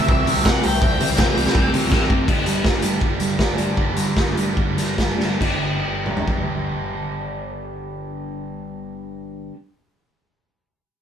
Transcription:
Already playing: E3 C4 D4 E4 D5 G5
0.07 C2 C3 G3 C4 E4 G4 E5, kick
0.25 C3 G3 C4 D4 E4, open hi-hat
0.36 C2
0.43 C3 E3 G3 C4 E4 F#5, kick, snare, clap
0.61 C2 G3 C4 D4 E4 G5, open hi-hat
0.80 C2 C3 E3 G3 C4 E4, kick
0.98 C3 G3 C4 E4, open hi-hat
1.10 C2
1.17 C3 E3 G3 C4 E4, kick, snare, clap
1.35 C2 C3 G3 C4 D4 E4, open hi-hat
1.47 C3, snare
1.53 C2 C3 G3 C4 E4 G4, kick
1.72 C3 G3 C4 D4 E4, open hi-hat
1.84 C2
1.90 A1 C3 E3 G3 C4 E4, kick, snare, clap
2.09 G1 G3 C4 D4 E4, kick
2.26 G1 G2 D3 G3 B3 D4, kick, crash
2.46 G2, closed hi-hat
2.65 G1, kick, snare
2.82 G2 G3 B3 D4, closed hi-hat
3.01 G1, kick
3.20 G2, closed hi-hat
3.38 G1 G3 B3 D4, kick, snare
3.57 G2 D3 G3 B3 D4, closed hi-hat
3.76 G1 G2 D3 G3 B3 D4, kick
3.80 D4
3.97 G2, closed hi-hat
4.17 G1, kick, snare
4.36 G2 G3 B3 D4, closed hi-hat
4.57 G1, kick
4.77 G2, snare, closed hi-hat
4.98 G1 G3 B3 D4, kick, snare
5.18 G2 D3 G3 B3 D4, snare
5.22 G2
5.39 G1 G2 D3 G3 B3 D4, kick, crash
5.43 D4 G4
6.06 mid tom
6.17 floor tom
6.28 kick

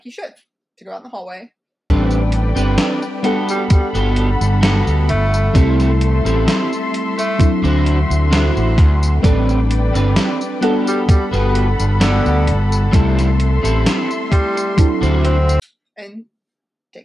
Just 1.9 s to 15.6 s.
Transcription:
Already playing: A1 G3 C4 D4 G4 A4 B4 D5 G5
2.11 tambourine
2.32 closed hi-hat
2.56 G1 C4 D4 G4 B4, tambourine
2.78 snare, closed hi-hat, tambourine
3.02 tambourine
3.23 G3 B3 D4 F#4 G4 A4 F#5 B5, closed hi-hat
3.49 G3, tambourine
3.70 G3, muted fingered electric bass stroke, kick, closed hi-hat, tambourine
3.95 G1 B3 F#4 G4 A4, tambourine
4.16 closed hi-hat
4.41 G1, tambourine
4.62 B3 F#4 G4 A4, snare, closed hi-hat, tambourine
4.87 D2, tambourine
5.09 G1 A3, closed hi-hat
5.34 tambourine
5.53 C2 G3 A3 C4 E4 G4 A4 E5 C6, kick, closed hi-hat, tambourine
5.80 snare, tambourine
6.01 closed hi-hat
6.25 A1 C4 E4 G4 A4, tambourine
6.48 snare, closed hi-hat, tambourine
6.73 tambourine
6.94 closed hi-hat
7.18 A3, muted clean electric guitar stroke, tambourine
7.38 F#3 C4 D4 E4 F#4 A4, muted clean electric guitar stroke, kick, closed hi-hat, tambourine
7.63 D2 D4 E4 F#4 C5, tambourine
7.86 closed hi-hat
8.10 D2, tambourine
8.31 D4 E4 F#4 C5, snare, closed hi-hat, tambourine
8.57 A1, tambourine
8.78 D2, kick, closed hi-hat
9.03 tambourine
9.22 A1 G3 C4 D4 G4 A4 B4 D5 G5, kick, closed hi-hat, tambourine
9.49 tambourine
9.71 closed hi-hat
9.94 G1 C4 D4 G4 B4, tambourine
10.16 snare, closed hi-hat, tambourine
10.41 tambourine
10.61 G3 B3 D4 F#4 G4 A4 F#5 B5, closed hi-hat
10.87 G3, tambourine
11.09 G3, muted fingered electric bass stroke, kick, closed hi-hat, tambourine
11.32 G1 B3 F#4 G4 B4, tambourine
11.55 closed hi-hat
11.79 G1, tambourine
12.00 D3 B3 F#4 G4 A4, snare, closed hi-hat, tambourine
12.26 D2, tambourine
12.47 G1, closed hi-hat
12.72 tambourine
12.92 C2 G3 A3 C4 E4 G4 A4 E5 C6, kick, closed hi-hat, tambourine
13.19 snare, closed hi-hat, tambourine
13.40 closed hi-hat
13.63 A1 C4 E4 G4 A4, tambourine
13.87 snare, closed hi-hat, tambourine
14.11 tambourine
14.32 G3, kick, closed hi-hat
14.56 muted clean electric guitar stroke, tambourine
14.76 F#3 C4 D4 E4 F#4 A4 E5, muted clean electric guitar stroke, kick, closed hi-hat, tambourine
15.02 D2 D4 E4 F#4 C5, tambourine
15.24 C4, closed hi-hat
15.49 tambourine

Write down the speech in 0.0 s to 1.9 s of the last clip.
he should, to go out in the hallway